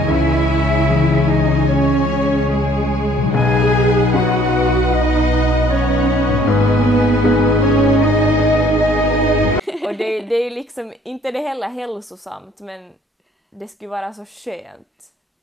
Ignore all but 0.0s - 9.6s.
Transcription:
0.00 3.29 C#3 soft
0.00 3.33 E3 soft
0.00 3.31 G#3 medium
0.00 3.31 C#4 soft
0.00 3.30 C#5 medium
0.00 0.12 D#5 medium
0.00 3.30 G#5 medium
0.04 0.87 C#2 medium
0.04 3.35 G#4 soft
0.04 3.34 G#4 medium
0.04 1.29 E5 medium
0.09 3.34 C#2 medium
0.09 3.31 C#4 medium
0.09 1.27 E4 medium
0.09 1.29 E5 medium
0.89 3.30 E3 soft
0.89 3.30 C#4 soft
0.89 3.30 G#4 soft
1.29 1.70 D#4 medium
1.29 1.69 D#5 medium
1.29 1.70 D#5 medium
1.68 2.48 C#4 medium
1.68 2.51 C#5 medium
1.68 2.50 C#5 medium
2.49 3.34 G#3 medium
2.49 3.37 G#4 medium
2.49 3.32 G#4 medium
3.16 6.41 B2 medium
3.21 6.44 F#3 soft
3.26 6.36 D#4 soft
3.30 4.12 B1 medium
3.30 6.43 B1 medium
3.30 4.14 G#4 medium
3.30 7.20 B4 soft
3.30 4.13 G#5 medium
3.35 6.31 B3 medium
3.35 9.56 D#4 medium
3.35 6.48 B4 medium
3.35 9.55 D#5 medium
3.35 6.44 F#5 medium
3.35 3.88 G#5 medium
4.14 6.43 F#3 soft
4.14 6.43 D#4 medium
4.14 4.93 F#4 medium
4.14 6.43 B4 medium
4.14 4.92 F#5 medium
4.14 4.96 F#5 medium
4.93 5.70 D#4 medium
4.93 5.70 D#5 medium
4.93 5.72 D#5 medium
5.70 6.45 C#4 medium
5.70 6.47 C#5 medium
5.70 6.50 C#5 medium
6.28 9.52 G#2 medium
6.33 9.43 G#3 medium
6.37 9.57 D#4 soft
6.41 9.60 A#5 soft
6.47 9.55 G#1 medium
6.47 7.22 G#2 medium
6.47 7.63 B3 loud
6.47 9.60 B3 medium
6.47 9.60 G#4 medium
6.47 7.61 B4 medium
6.47 7.64 B4 medium
6.47 9.60 G#5 medium
7.24 9.55 G#3 medium
7.24 9.55 D#4 medium
7.24 9.55 B4 medium
7.62 8.00 C#4 loud
7.62 8.03 C#5 medium
7.62 8.01 C#5 medium
8.01 8.78 D#4 loud
8.01 8.77 D#5 medium
8.01 8.79 D#5 medium
8.78 9.57 D#4 medium
8.78 9.56 D#5 medium
8.78 9.57 D#5 medium
9.40 9.60 F#2 medium
9.44 9.60 G#3 medium
9.49 9.60 F#4 medium
9.53 9.60 A#4 medium

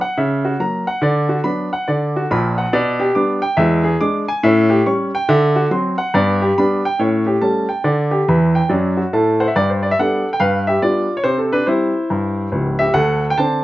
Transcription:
0.01 0.17 F#5 medium
0.18 0.54 C#3 medium
0.18 0.45 E5 medium
0.45 0.61 F#4 medium
0.60 0.83 F#3 soft
0.60 0.84 A#3 soft
0.60 0.88 A#5 medium
0.87 1.02 F#5 medium
1.02 1.38 D3 medium
1.02 1.30 D5 medium
1.29 1.46 F#4 medium
1.44 1.68 F#3 soft
1.44 1.68 B3 soft
1.44 1.68 D4 medium
1.44 1.72 B5 medium
1.73 1.89 F#5 medium
1.88 2.24 D3 medium
1.88 2.16 D5 medium
2.16 2.32 F#4 medium
2.31 2.65 A#1 medium
2.31 2.64 A#2 medium
2.31 2.58 B5 medium
2.58 2.73 F#5 medium
2.73 3.09 B2 loud
2.73 3.01 D5 medium
3.00 3.17 G4 medium
3.15 3.39 G3 soft
3.15 3.39 B3 medium
3.15 3.39 D4 medium
3.15 3.43 D6 medium
3.42 3.58 G5 medium
3.57 3.94 E2 medium
3.57 3.82 G#3 medium
3.57 3.85 E5 medium
3.84 4.01 G#4 medium
4.01 4.24 G#3 medium
4.01 4.25 D4 soft
4.01 4.28 D6 medium
4.28 4.43 G#5 medium
4.43 4.79 A2 loud
4.43 4.68 C#4 medium
4.43 4.71 E5 medium
4.70 4.87 G4 medium
4.86 5.10 G3 soft
4.86 5.10 C#4 medium
4.86 5.14 C#6 medium
5.15 5.29 G5 medium
5.29 5.65 D3 loud
5.29 5.56 E5 medium
5.56 5.72 F#4 medium
5.71 5.94 F#3 medium
5.71 5.95 C4 medium
5.71 5.99 C6 medium
5.98 6.13 F#5 medium
6.14 6.50 G2 medium
6.14 6.39 B3 medium
6.14 6.42 D5 medium
6.42 6.58 G4 medium
6.58 6.81 G3 medium
6.58 6.81 B3 medium
6.58 6.82 D4 medium
6.58 6.85 B5 medium
6.85 7.00 G5 medium
6.99 7.35 A2 medium
6.99 7.24 C#4 medium
6.99 7.27 C#5 medium
7.26 7.43 G4 medium
7.41 7.65 G3 soft
7.41 7.65 A3 medium
7.41 7.66 C#4 soft
7.41 7.69 A5 medium
7.69 7.84 G5 medium
7.84 8.20 D3 medium
7.84 8.12 D5 medium
8.11 8.28 G4 medium
8.28 8.59 E2 medium
8.28 8.59 E3 medium
8.28 8.55 B5 medium
8.55 8.70 G5 medium
8.69 9.01 F#2 medium
8.69 9.01 F#3 medium
8.69 8.97 D5 medium
8.97 9.13 F#4 medium
9.13 9.44 A2 medium
9.13 9.44 A3 medium
9.13 9.40 A5 medium
9.40 9.47 C5 medium
9.40 9.55 F#5 medium
9.48 9.55 E5 medium
9.56 9.91 G2 medium
9.56 9.68 D5 medium
9.70 9.82 C5 soft
9.83 9.90 D5 medium
9.91 9.98 E5 medium
9.99 10.22 G3 soft
9.99 10.22 B3 soft
9.99 10.23 D4 soft
9.99 10.31 A4 medium
9.99 10.28 F#5 medium
10.33 10.40 G5 medium
10.40 10.76 G2 medium
10.40 10.65 B4 medium
10.40 10.63 F5 medium
10.67 10.82 G4 medium
10.67 10.80 E5 medium
10.82 11.06 G3 soft
10.82 11.06 B3 soft
10.82 11.06 D4 soft
10.82 11.15 F4 soft
10.82 11.12 D5 medium
11.17 11.24 C#5 medium
11.24 11.61 C3 medium
11.24 11.38 C5 medium
11.38 11.52 A4 medium
11.52 11.67 D4 medium
11.52 11.65 B4 medium
11.67 11.91 G3 soft
11.67 11.91 C4 soft
11.67 12.76 E4 medium
11.67 12.62 C5 medium
12.10 12.46 G2 medium
12.52 12.86 C#1 medium
12.52 12.86 C#2 medium
12.79 12.94 G4 medium
12.79 12.92 E5 medium
12.94 13.31 D2 medium
12.94 13.28 A4 medium
12.94 13.24 F#5 medium
13.30 13.38 G5 medium
13.38 13.61 D3 soft
13.38 13.62 C4 medium
13.38 13.62 D4 soft
13.38 13.64 C5 medium
13.38 13.64 A5 medium

